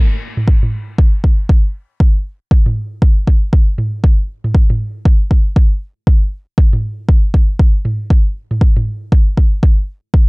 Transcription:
0.37 mid tom
0.48 kick
0.63 mid tom
0.98 kick
1.24 kick
1.49 kick
2.00 kick
2.51 kick
2.66 mid tom
3.02 kick
3.27 kick
3.53 kick
3.78 mid tom
4.04 kick
4.44 mid tom
4.55 kick
4.70 mid tom
5.05 kick
5.31 kick
5.56 kick
6.07 kick
6.58 kick
6.73 mid tom
7.09 kick
7.34 kick
7.59 kick
7.85 mid tom
8.10 kick
8.51 mid tom
8.61 kick
8.76 mid tom
9.12 kick
9.37 kick
9.63 kick
10.14 kick

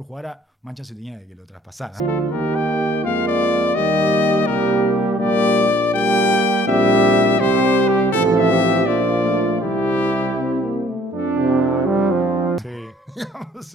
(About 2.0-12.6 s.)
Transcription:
Already playing: D2 F3 D4 F4
2.08 A4
2.31 D#2 D#3 A#3 G4 A#4
2.55 G5
3.04 F2 G#3 A#3 F4 F5
3.28 D5
3.75 D#2 G3 A#3 G4 D#5
4.46 C2 G3 A#3 G4 A#4
5.19 A#1 G3 A#3 G4 D5
5.94 G3 A#3 G4 G5
6.66 A#1 G3 C4 G4 E5
7.39 C2 G3 C4 G4 C5
7.88 G4
8.12 A1 F3 C4 A4
8.37 E5
8.51 G4
8.86 A#1 F3 A#3 F4 D5
9.24 A3
9.61 C2 C3 G3 E4 G4
10.38 C4
10.63 A#3
10.88 A3
11.13 F2 C4 D4 A4
11.37 C3 G4
11.62 A4
11.86 G3 C4 D4 F4
12.11 F3

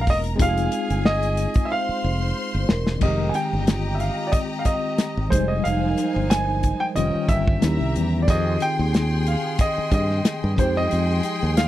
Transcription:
Already playing: G#3 A#3 C#4 F4 A#4 A#5
0.01 F5
0.07 E1 D#5, kick, open hi-hat
0.24 closed hi-hat
0.36 F1 G#3 C4 D#4 G#4 G#5, kick, closed hi-hat
0.40 F4 G4 F5
0.49 G#4
0.57 closed hi-hat
0.72 closed hi-hat
0.90 G1, closed hi-hat
1.05 D#5, snare
1.23 closed hi-hat
1.37 snare, closed hi-hat
1.54 kick, closed hi-hat
1.65 E5
1.70 C5 F5 C6
1.89 muted fingered electric bass stroke
2.04 F1
2.54 G1
2.69 E1 A#4, snare
2.87 snare
2.99 F1 D#3 G#3, kick, crash
3.03 C4 G4 D#5 A#5
3.29 G#5
3.34 G5, closed hi-hat
3.53 G1
3.67 F4, snare, closed hi-hat
3.95 E5
4.00 F5, snare, closed hi-hat
4.27 D5
4.32 C4 D#5, kick, closed hi-hat
4.59 F5
4.65 D#5, kick, closed hi-hat
4.98 snare, closed hi-hat
5.17 G#1
5.29 F1 F3 G#3 D#4 C5 G#5, kick, closed hi-hat
5.34 G3 D#4
5.48 D#5
5.64 F1 D#4 F5, closed hi-hat
5.89 A#4
5.98 closed hi-hat
6.10 C5
6.16 G1
6.30 G#5, snare, closed hi-hat
6.63 kick, closed hi-hat
6.80 G5
6.95 F1 D#3 G3 C#4 F4 A#4 D#5 G5, closed hi-hat
7.15 muted fingered electric bass stroke
7.29 G1 E5, kick, closed hi-hat
7.47 kick
7.61 D#2 D#3 F#3 C#4 E4 G4 E5 A#5, snare, closed hi-hat
7.68 G3
7.81 C2
7.96 E2, closed hi-hat
8.22 D#3 D5
8.27 F2 C4 F4 G4 G#4 D#5 G5 C6, kick, closed hi-hat
8.60 G5, closed hi-hat
8.79 D#2
8.94 snare, closed hi-hat
9.26 F5, closed hi-hat
9.59 D#5, kick, closed hi-hat
9.78 muted fingered electric bass stroke
9.91 G2 D#5, kick, closed hi-hat
10.10 snare
10.25 snare, closed hi-hat
10.44 G2
10.55 F2 F3 G#3 D#4 G#4 C5 G5 C6, kick, closed hi-hat
10.61 G4
10.77 D#5
10.91 F2, closed hi-hat
11.23 closed hi-hat
11.43 D#2
11.57 F5, snare, closed hi-hat

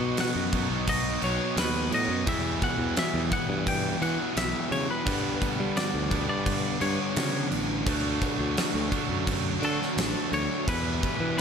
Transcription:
Already playing: B2 F#3 B3 D#4 F#4 D#5 F#5
0.00 B2
0.17 F#5, snare, crash
0.36 F#2
0.52 B2 F#3 B3 D#4, kick, crash
0.70 B1
0.87 D#5, kick, crash
1.22 B1 B2 F#3 B3 C#5, crash
1.57 D#2 B2 F#3 B3 B4, snare, crash
1.91 A2 D#5, crash
2.08 F#2
2.26 E2 B2 E3 G3 B3 E4 G4 E5, kick, crash
2.30 E3
2.62 F#5, kick, crash
2.78 E2
2.96 E5, snare, crash
3.14 E2
3.30 E3 G3 B3 E4 F#5, kick, crash
3.49 G2
3.67 G5, kick, crash
4.00 E2 B2 E3 F#5, crash
4.35 B1 E2 B2 E3 E5, snare, crash
4.71 C#3 C#5, crash
4.90 B4
5.05 G2 D3 G3 B3 D4, kick, crash
5.09 G3 B4
5.42 kick, crash
5.60 G3
5.77 D5, snare, crash
5.94 D2
6.10 G2 D3 G3 B3 D4, kick, crash
6.29 G2 D5
6.46 kick, crash
6.80 G2 D3 G3 C#5, crash
7.14 G2 C#3 D3 G3, snare, crash
7.52 A1, crash
7.84 D2 D3 F#3 A3 D4, kick, crash
7.88 D3 A3 D4 F#4
8.22 kick, crash
8.39 D2
8.57 snare, crash
8.74 D2
8.91 D3 F#3 A3 D4, kick, crash
9.09 F#2
9.27 kick, crash
9.60 D3 A3 D4, crash
9.64 D3 A4
9.82 snare
9.95 A1 D3 A3, snare, crash
9.99 D4
10.32 D2 C#5, crash
10.65 E2 B2 E3 G3 B3 B4, kick, crash
10.69 B3 E4 G4
11.03 kick, crash
11.20 E3

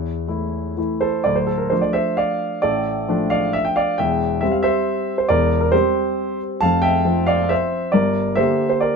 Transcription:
Already playing: E2 C#5
0.28 E3 A3 E4
0.77 E3 A3 E4
1.01 A4 C5
1.24 D1 D2 D5
1.36 C5
1.47 A4
1.58 A#4
1.70 F3 A3 D4 C5
1.81 D5
1.93 C5 E5
2.17 D5 F5
2.62 A1 A2 A4 D5
3.08 F3 A3 D4
3.30 D5 F5
3.53 E5
3.65 G5
3.76 D5 F5
3.98 E1 E2 E5 G5
4.41 G3 C4 E5
4.52 F5
4.63 C5 E5
5.18 C5
5.29 E1 E2 A#4 D5
5.61 A#4
5.72 G3 C4 G4 C5
6.61 F1 F2 F5 A5
6.82 E5 G5
7.05 F3 C4
7.27 D5 F5
7.49 C5 E5
7.92 G1 G2 A#4 D5
8.35 D3 A#3 G4 C5 E5
8.69 C5
8.81 A#4 D5

